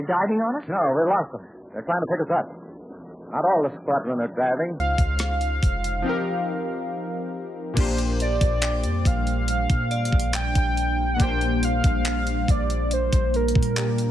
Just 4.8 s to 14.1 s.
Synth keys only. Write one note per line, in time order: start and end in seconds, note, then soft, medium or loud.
4.80 6.00 C#3 medium
4.80 6.01 G#3 medium
4.80 6.01 D#4 medium
4.80 6.02 F4 medium
4.80 6.03 C5 medium
6.02 7.72 F3 medium
6.02 7.73 C4 medium
6.02 7.74 D#4 medium
6.07 7.74 G4 medium
6.07 7.75 A#4 medium
7.74 11.14 A#2 medium
7.74 11.15 A#3 medium
7.74 11.16 D4 medium
7.79 11.17 G4 medium
7.79 11.18 C5 medium
11.16 13.71 A#2 medium
11.16 13.72 A#3 medium
11.16 13.73 D4 medium
11.22 13.74 G4 medium
11.22 13.75 C5 medium
13.75 14.11 A#2 medium
13.75 14.11 A#3 soft
13.75 14.11 D4 soft
13.75 14.11 G4 soft
13.75 14.11 A#4 medium